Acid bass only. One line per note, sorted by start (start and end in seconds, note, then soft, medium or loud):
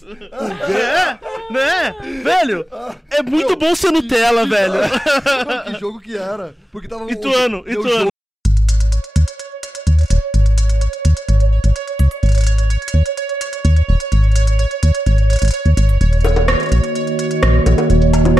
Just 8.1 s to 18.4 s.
8.45 9.00 G#1 medium
9.16 9.25 D#2 medium
9.87 10.05 D#2 medium
10.10 10.19 D#1 medium
10.34 10.89 G#1 medium
11.05 11.14 D#2 medium
11.29 11.59 G#1 medium
11.64 11.73 G#1 medium
11.99 12.08 C#2 medium
12.23 12.77 G#1 medium
12.94 13.03 D#2 medium
13.65 13.83 D#2 medium
13.88 13.97 D#1 medium
14.12 14.66 G#1 medium
14.83 14.92 D#2 medium
15.06 15.37 G#1 medium
15.42 15.51 G#1 medium
15.65 15.74 D#2 medium
15.77 15.91 G#1 medium
15.89 15.98 F#1 medium
16.01 16.55 D#1 medium
16.72 16.81 A#1 medium
17.43 17.61 A#1 medium
17.66 17.75 A#1 medium
17.90 18.39 D#1 medium